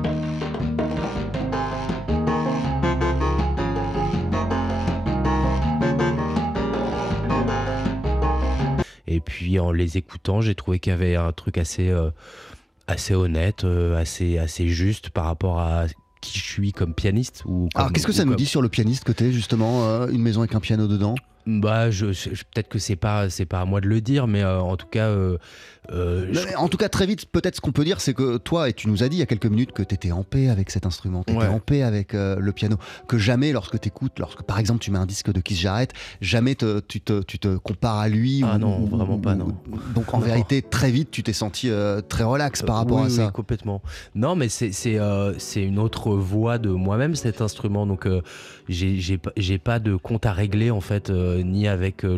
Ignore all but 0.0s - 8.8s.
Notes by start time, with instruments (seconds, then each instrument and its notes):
Already playing: upright bass D#2
0.04 grand piano D#3 D#4 D#5, high bongo, high conga, high timbale, long guiro
0.23 high timbale
0.41 grand piano G3 G4 A#4, high bongo, high timbale, short guiro
0.54 high bongo
0.59 upright bass D#2, low conga, short guiro
0.78 grand piano D#3 D#4 D#5, high bongo, low conga, high timbale, long guiro
0.91 low bongo
0.97 upright bass A#1, grand piano G3 G4 A#4, low conga, high timbale
1.04 low bongo
1.15 upright bass G#1, low bongo, low conga, low timbale, short guiro
1.34 grand piano C3 C4 C5, low conga, high timbale, short guiro
1.41 low bongo
1.52 baritone saxophone C3, cowbell, high conga, low agogo, long guiro
1.71 grand piano C3 C4 C5, cowbell, high conga, low agogo
1.89 cowbell, high conga, short guiro
2.08 upright bass D#2, grand piano D#3 D#4 G#4, high conga, low agogo, short guiro
2.27 baritone saxophone D#3, cowbell, high conga, low conga, low agogo, long guiro
2.46 grand piano C3 C4 C5, high conga, low agogo
2.64 upright bass C#2, cowbell, high conga, low agogo, short guiro
2.83 grand piano C3 C4 C5, baritone saxophone F3, high conga, short guiro
3.01 grand piano C3 C4 C5, baritone saxophone F3, cowbell, low agogo, long guiro
3.20 baritone saxophone D#3, grand piano F3 F4 G#4, high conga, low agogo
3.39 cowbell, high conga, low agogo, short guiro
3.57 upright bass G#1, baritone saxophone C#3, grand piano F3 F4 G#4, cowbell, high conga, short guiro
3.76 cowbell, high conga, low agogo, long guiro
3.94 upright bass G1, grand piano F3 F4 G#4, high conga, low agogo
4.13 upright bass F1, cowbell, high conga, short guiro
4.32 grand piano C3 C4 C5, baritone saxophone D#3, high conga, low agogo, short guiro
4.50 baritone saxophone C3, cowbell, high conga, low agogo, long guiro
4.69 grand piano C3 C4 C5, cowbell, high conga, low agogo
4.88 cowbell, high conga, short guiro
5.06 upright bass C2, grand piano D#3 D#4 F4, high conga, low agogo, short guiro
5.24 baritone saxophone D#3, cowbell, high conga, low conga, low agogo, long guiro
5.43 grand piano C3 C4 C5, high conga, low conga, low agogo
5.61 upright bass D#2, cowbell, high conga, low agogo, short guiro
5.81 grand piano C#3 C#4 C#5, baritone saxophone F3, high conga, short guiro
5.99 grand piano C#3 C#4 C#5, baritone saxophone F3, cowbell, high conga, low agogo, long guiro
6.18 baritone saxophone D#3, grand piano G3 G4 A#4, high conga, low agogo
6.36 cowbell, high conga, low agogo, short guiro
6.55 upright bass A#1, baritone saxophone C#3, grand piano G3 G4 A#4, cowbell, high conga, short guiro
6.73 cowbell, high conga, high timbale, low agogo, long guiro
6.86 high timbale
6.92 upright bass A#1, grand piano G3 G4 A#4, high conga, low agogo
6.99 high timbale
7.10 upright bass G#1, cowbell, high conga, short guiro
7.24 low timbale
7.30 grand piano C3 C4 C5, baritone saxophone D#3, high conga, low agogo, short guiro
7.36 low timbale
7.48 baritone saxophone C3, cowbell, high conga, low agogo, long guiro
7.67 grand piano C3 C4 C5, cowbell, high conga, low agogo
7.85 cowbell, high conga, short guiro
8.04 upright bass C2, grand piano D#3 D#4 G#4, high conga, low agogo, short guiro
8.22 baritone saxophone D#3, cowbell, high conga, low conga, low agogo, long guiro
8.41 grand piano C3 C4 C5, high conga, low agogo
8.59 upright bass C#2, cowbell, high conga, low timbale, low agogo, short guiro
8.78 grand piano C3 C4, baritone saxophone F3, high conga, short guiro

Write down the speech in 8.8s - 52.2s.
Et puis en les écoutant, j'ai trouvé qu'il y avait un truc assez euh, assez honnête, euh, assez assez juste par rapport à qui je suis comme pianiste ou Alors qu'est-ce que ça ou nous dit sur le pianiste t'es justement Une maison avec un piano dedans? Bah, je, peut-être que c'est pas, c'est pas à moi de le dire, mais euh, en tout cas, euh, euh, je- En tout cas, très vite, peut-être ce qu'on peut dire, c'est que toi, et tu nous as dit il y a quelques minutes que tu étais en paix avec cet instrument, tu étais Ouais. en paix avec le piano, que jamais, lorsque tu écoutes, lorsque par exemple tu mets un disque de Kiss Jarrett, jamais te- tu, te, tu te compares à lui. Ah non, vraiment pas, non. Donc en Non. vérité, très vite, tu t'es senti très relax par rapport oui, à oui, ça. complètement. Non, mais c'est c'est c'est une autre voix de moi-même cet instrument. Donc j'ai j'ai pas j'ai pas de compte à régler en fait, euh, ni avec euh,